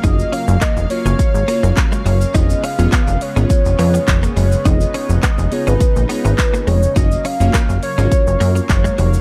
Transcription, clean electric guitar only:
X:1
M:4/4
L:1/16
Q:1/4=104
K:F#
V:1 name="Clean electric guitar"
D z C z A, z2 C z2 A, A, z G, F, z | D z C z B, z2 C z2 B, B, z A, G, z | D z C z B, z2 C z2 B, B, z A, G, z | D z C z A, z2 C z2 A, A, z G, F, z |]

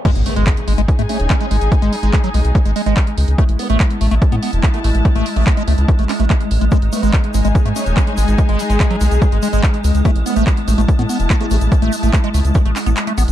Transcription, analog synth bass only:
X:1
M:4/4
L:1/16
Q:1/4=144
K:G#phr
V:1 name="Analog synth bass" clef=bass
z G,,, z G,,, z2 G,,, G,,, z G,, z D,,, z2 G,,, G,,, | z G,,, z G,,, z2 B,,, B,,, z G,,, z G,,, z2 C,, C,, | z A,,, z A,,, z2 A,,, A,,, z A,, z E,,, z2 A,,, A,,, | z A,,, z A,,, z2 C,, C,, z A,,, z A,,, z2 A,,, A,,, |
z G,,, z G,,, z2 G,,, G,,, z G,, z D,,, z2 G,,, G,,, | z G,,, z G,,, z2 B,,, B,,, z G,,, z G,,, z2 C,, C,, | z A,,, z A,,, z2 A,,, A,,, z A,, z E,,, z2 A,,, A,,, | z A,,, z A,,, z2 C,, C,, z A,,, z A,,, z2 A,,, A,,, |]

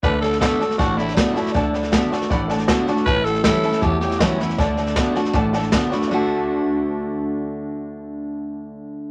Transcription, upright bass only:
X:1
M:4/4
L:1/8
Q:1/4=158
K:D
V:1 name="Upright bass" clef=bass
D,,3 z A,,,3 z | D,,3 z A,,,3 z | A,,,3 z E,,3 z | D,,3 z A,,,3 z |
D,,8- | D,,8 |]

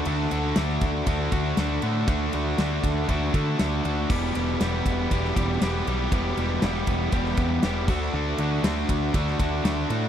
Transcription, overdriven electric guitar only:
X:1
M:4/4
L:1/8
Q:1/4=119
K:Dmix
V:1 name="Overdriven electric guitar"
[D,A,DF] [A,DF] [D,A,DF]2 [D,A,DF] [A,DF] [D,A,DF] [A,DF] | [D,A,DF] [A,DF] [D,A,DF]2 [D,A,DF] [A,DF] [D,A,DF] [A,DF] | [E,,B,,E,G,B,G] [E,G,B,G] [E,G,B,G]2 [E,,B,,E,G,B,G] [E,G,B,G] [E,G,B,G] [E,G,B,G] | [E,,B,,E,G,B,G] [E,G,B,G] [E,G,B,G]2 [E,,B,,E,G,B,G] [E,G,B,G] [E,G,B,G] [D,A,DF] |
[D,A,DF] [A,DF] [D,A,DF]2 [D,A,DF] [A,DF] [D,A,DF] [A,DF] |]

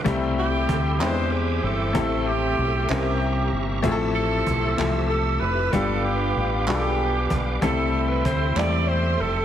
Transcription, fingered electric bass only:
X:1
M:6/8
L:1/8
Q:3/8=63
K:C
V:1 name="Fingered electric bass" clef=bass
C,,2 D,, E,,2 G,,, | A,,,2 B,,, C,,2 G,,, | A,,,2 B,,, C,,2 F,,, | G,,,2 A,,, B,,,2 B,,, |
C,,2 D,, E,,2 F,,, |]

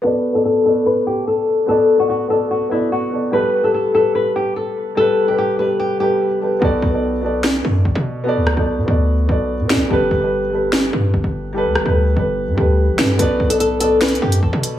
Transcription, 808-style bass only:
X:1
M:4/4
L:1/16
Q:1/4=146
K:Bm
V:1 name="808-style bass" clef=bass
z16 | z16 | z16 | z16 |
B,,,2 B,,,8 F,,2 A,,, B,,3- | B,, D,,2 B,,,2 B,, D,,4 B,,,3 B,,3/2 B,,,3/2 | G,,,2 G,,,8 G,,2 G,,, G,,,3- | G,,, D,, G,,, D,,3 G,,,3 G,, D,,3 A,,, G,,2 |
B,,,2 B,,,8 F,,2 A,,, B,,3 |]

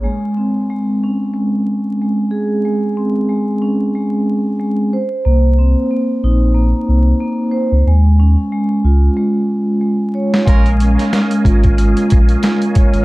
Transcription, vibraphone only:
X:1
M:4/4
L:1/8
Q:"Swing 16ths" 1/4=92
K:Abmix
V:1 name="Vibraphone"
A, C A, D A,2 A, A | A, C A, D A,2 A, c | B, C B, E B,2 B, c | A, D A, F A,2 A, d |
A, D A, F A,2 A, d |]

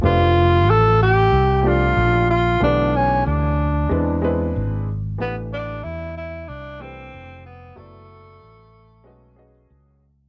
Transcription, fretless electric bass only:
X:1
M:4/4
L:1/8
Q:"Swing 16ths" 1/4=93
K:Flyd
V:1 name="Fretless electric bass" clef=bass
F,,,2 A,,,2 C,,2 ^A,,,2 | B,,,2 D,,2 E,,2 ^G,,,2 | A,,,2 E,,2 C,,2 F,,,2 | ^F,,,2 A,,,2 B,,,2 ^C,,2 |]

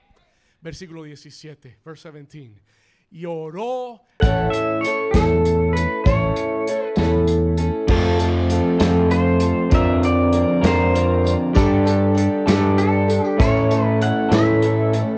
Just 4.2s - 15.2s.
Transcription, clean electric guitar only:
X:1
M:6/8
L:1/8
Q:3/8=65
K:Amix
V:1 name="Clean electric guitar"
z6 | z6 | [=F,A,=C=FA]3 [F,A,CFA]3 | [D,=F,=C=F_B]3 [D,F,CFB]3 |
[G,DGA]3 [G,DGA]3 | [A,,A,CEA]3 [A,,A,CEA]3 |]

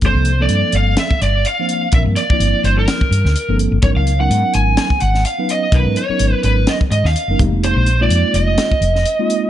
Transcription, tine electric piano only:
X:1
M:4/4
L:1/16
Q:"Swing 16ths" 1/4=126
K:Gphr
V:1 name="Tine electric piano"
[F,B,CD=A]2 z [F,B,CDA]6 z4 [F,B,CDc]2 z | [F,B,CDB]2 z [F,B,CD=E]6 z4 [F,B,CD=A]2 z | [_G,_C_DEB]2 z [G,CDEB]6 z4 [G,CDE_c]2 z | [_G,_C_DEB]2 z [G,CDEB]6 z4 [G,CDEB] [A,B,=CE=G]2- |
[A,B,CEG]2 z [A,B,CEF]6 z4 [A,B,CEF]2 z |]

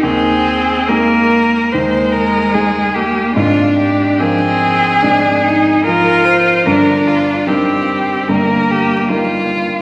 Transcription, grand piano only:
X:1
M:4/4
L:1/8
Q:1/4=73
K:Eb
V:1 name="Grand piano" clef=bass
[E,,E,]2 [A,EA]2 [E,,E,]2 [A,EA]2 | [A,,,A,,]2 [F,FB]2 [A,,,A,,]2 [F,FB]2 | [G,,,G,,]2 [G,EB]2 [G,,,G,,]2 [G,EB]2 |]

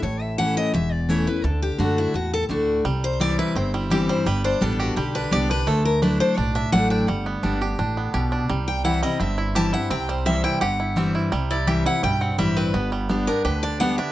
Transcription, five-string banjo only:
X:1
M:4/4
L:1/8
Q:1/4=170
K:Clyd
V:1 name="Five-string banjo"
z8 | z8 | G,2 C E C G, G G, | G, D G, G G, D G D |
A,2 D D D D D D | G, B, D G D B, G D | G,2 E G, C E G E | C G, C E G E C E |
G, E G E G, C G, C | B, G, B, D G D B, D |]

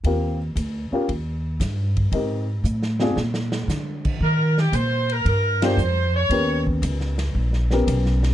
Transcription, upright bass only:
X:1
M:4/4
L:1/8
Q:"Swing" 1/4=115
K:Eb
V:1 name="Upright bass" clef=bass
E,,2 D,, z E,,2 G,,2 | A,,2 =A,,2 B,,2 D,2 | E,2 B,,2 G,,2 F,,2 | E,,2 _D,,2 B,,,2 _C,,2 |]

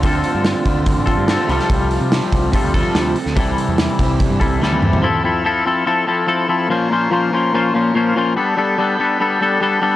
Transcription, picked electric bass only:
X:1
M:4/4
L:1/16
Q:1/4=144
K:F
V:1 name="Picked electric bass" clef=bass
D,,2 z G,,2 z D,,3 A,,,2 G,,2 z C,, z | C,,3 C,2 z C,,2 z D,,2 z D,,2 z D,, | C,,2 z E,,2 z C,,3 G,, C,,2 D,,2 E,,2 | z16 |
z16 | z16 |]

